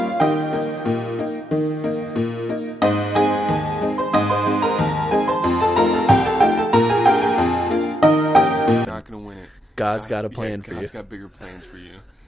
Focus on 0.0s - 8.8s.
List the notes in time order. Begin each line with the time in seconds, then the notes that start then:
Already playing: F4 F5
0.20 D#3 G4 D#5 G5
0.53 A#3 D#4
0.85 A#2
1.19 A#3 D#4
1.51 D#3
1.84 A#3 D#4
2.16 A#2
2.49 A#3 D#4
2.82 G#2 D#4 C5 D#5
3.15 G#3 C4 D#4 G#4 D#5 G#5
3.49 D#2
3.81 G#3 C4 D#4
3.98 C5 C6
4.13 G#2 D#5 D#6
4.30 C5 C6
4.46 G#3 C4 D#4
4.62 A#4 A#5
4.79 D#2
5.11 G#3 C4 D#4 G#4 G#5
5.28 C5 A5 C6
5.44 F2
5.61 A4 A5
5.76 A3 D#4 F4 A#4 A#5
5.93 A4 A5
6.09 C2 G4 G5
6.25 A4 A5
6.40 A3 D#4 F4 G4 G5
6.58 A4 A5
6.73 A#2 A#4 A#5
6.90 G#4 G#5
7.06 A#3 D4 F4 G4 G5
7.22 G#4 G#5
7.38 F2
7.71 A#3 D4 F4
8.03 D#3 D#4 A#4 D#5
8.35 A#3 C#4 D#4 G4 D#5 G5
8.68 A#2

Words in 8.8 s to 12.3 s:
You're not going to win it. God's got a yeah, plan for God's you." God's got bigger plans for you.